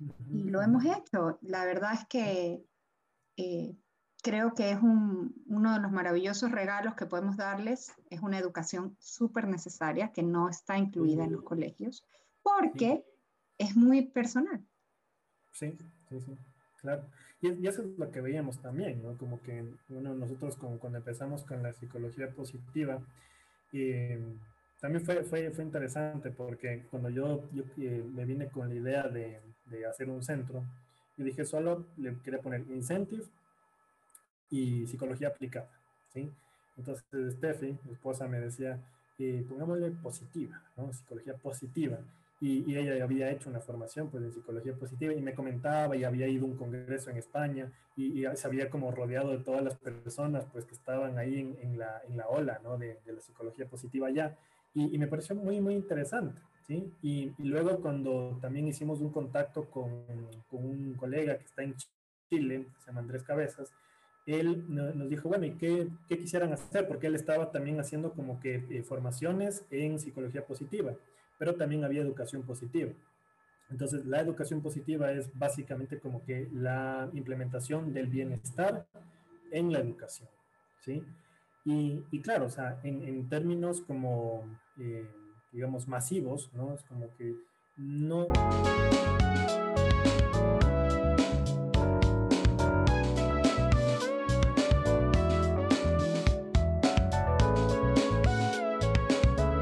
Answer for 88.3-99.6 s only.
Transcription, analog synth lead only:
\new Staff \with { instrumentName = "Analog synth lead" } { \time 4/4 \key a \major \tempo 4 = 106 r8 cis''4 fis''8 e''8 cis''4 d''8 | e''2 r2 | gis''8 e''4 d''8 cis''4 d''4 | e''8. d''2 r4 r16 |
r8 cis''4 fis''8 e''8 cis''4 e''8 | }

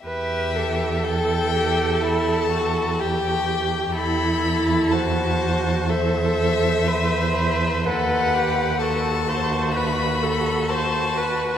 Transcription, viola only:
\new Staff \with { instrumentName = "Viola" } { \time 4/4 \key e \minor \tempo 4 = 62 b'8 a'2~ a'8 g'4 | e'4 fis'4 a'4 c''4 | b'4 a'8 c''8 b'8 a'8 c''8 b'8 | }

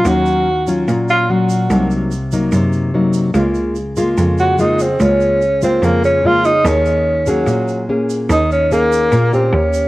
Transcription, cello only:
\new Staff \with { instrumentName = "Cello" } { \clef bass \time 4/4 \key ees \dorian \tempo 4 = 146 ees,2 bes,2 | c,2 ges,2 | des,2 f,2 | des,2 f,2 |
ees,2 bes,2 | ees,2 bes,4 ees,4 | }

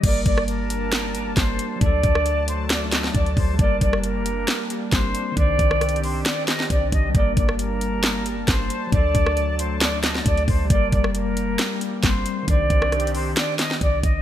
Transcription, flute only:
\new Staff \with { instrumentName = "Flute" } { \time 4/4 \key g \minor \tempo 4 = 135 d''8 d''8 bes'2 c''4 | d''4. c''8 d''8 ees''8 d''8 c''8 | d''8 d''8 bes'2 c''4 | d''4. c''8 d''8 ees''8 d''8 ees''8 |
d''8 d''8 bes'2 c''4 | d''4. c''8 d''8 ees''8 d''8 c''8 | d''8 d''8 bes'2 c''4 | d''4. c''8 d''8 ees''8 d''8 ees''8 | }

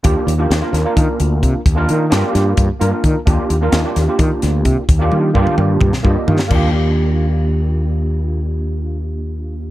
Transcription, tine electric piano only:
\new Staff \with { instrumentName = "Tine electric piano" } { \time 7/8 \key ees \major \tempo 4 = 130 << { r2. r8 | r2. r8 | r2. r8 | r2 r8 ees''8 f''8 |
r2. r8 | r2. r8 | } \\ { <bes d' f' g'>8 r16 <bes d' f' g'>8 <bes d' f' bes'>8 <bes d' f' bes'>4. r16 | r16 <bes d' f' bes'>8 r16 <bes d' f' g'>4~ <bes d' f' g'>16 r16 <bes d' f' bes'>8. r16 | <bes d' f' g'>8 r16 <bes d' f' bes'>8 <bes d' f' g'>8 <bes d' f' g'>4. r16 | r16 <bes d' f' g'>8 r16 <bes d' f' g'>4~ <bes d' f' g'>16 r16 <bes d' f' g'>8. r16 |
<bes d' f' g'>2.~ <bes d' f' g'>8~ | <bes d' f' g'>2.~ <bes d' f' g'>8 | } >> }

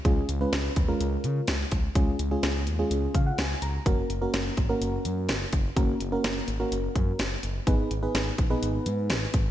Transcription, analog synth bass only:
\new Staff \with { instrumentName = "Analog synth bass" } { \clef bass \time 4/4 \key fis \mixolydian \tempo 4 = 126 cis,8 cis,8 cis,8 dis,8 cis,8 cis8 cis,8 cis,8 | cis,8 cis,8 cis,8 dis,8 cis,8 cis8 cis,8 cis,8 | fis,,8 fis,,8 fis,,8 gis,,8 fis,,8 fis,8 fis,,8 fis,,8 | fis,,8 fis,,8 fis,,8 gis,,8 fis,,8 fis,8 fis,,8 fis,,8 |
gis,,8 gis,,8 gis,,8 ais,,8 gis,,8 gis,8 gis,,8 gis,,8 | }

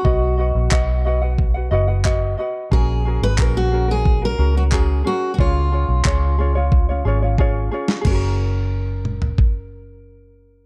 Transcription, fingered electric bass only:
\new Staff \with { instrumentName = "Fingered electric bass" } { \clef bass \time 4/4 \key fis \major \tempo 4 = 90 b,,8. ais,,16 r4. fis,,4 r8 | ais,,8. gis,,16 ais,,4. cis,4 r8 | cis,8. b,,16 cis,4. gis,,4 r8 | fis,,1 | }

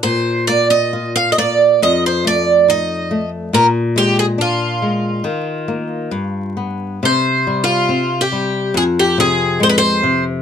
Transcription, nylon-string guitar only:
\new Staff \with { instrumentName = "Nylon-string guitar" } { \clef bass \time 2/4 \key bes \mixolydian \tempo 4 = 70 bes,8 bes8 f'8 bes8 | f,8 a8 ees'8 a8 | bes,8 aes8 d'8 aes8 | ees8 bes8 g,8 b8 |
\key f \dorian c8 g8 c'8 g8 | f,8 c8 aes8 c8 | }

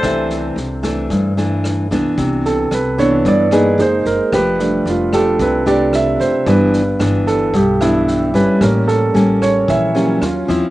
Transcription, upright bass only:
\new Staff \with { instrumentName = "Upright bass" } { \clef bass \time 4/4 \key c \major \tempo 4 = 112 c,4 c,4 g,4. c,16 r16 | c,4 c,4 g,4 fis,,8 fis,,16 r16 | f,,4 f,,4 c,4. f,,16 r16 | g,,4 g,,4 b,,4. g,,16 r16 |
a,,4 a,,4 bes,,4 ees,8 ees,16 r16 | }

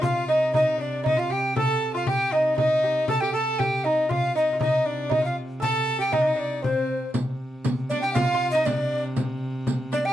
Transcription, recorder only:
\new Staff \with { instrumentName = "Recorder" } { \time 2/4 \key c \dorian \tempo 4 = 118 f''8 ees''8 ees''8 d''8 | ees''16 f''16 g''8 a''8. f''16 | g''8 ees''8 ees''4 | a''16 g''16 a''8 g''8 ees''8 |
f''8 ees''8 ees''8 d''8 | ees''16 f''16 r8 a''8. g''16 | ees''8 d''8 c''4 | r4. d''16 g''16 |
f''8. ees''16 d''8. r16 | r4. d''16 g''16 | }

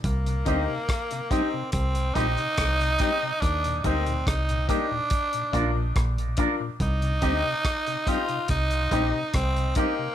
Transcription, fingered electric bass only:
\new Staff \with { instrumentName = "Fingered electric bass" } { \clef bass \time 4/4 \key c \minor \tempo 4 = 71 c,8 d,16 r4 r16 c,8 bes,,16 r16 c,8 r8 | ees,8 d,8 c,8 r4 bes,,8 bes,,8 r8 | c,8 d,16 r4 r16 c,8 bes,,16 r16 c,8 r8 | }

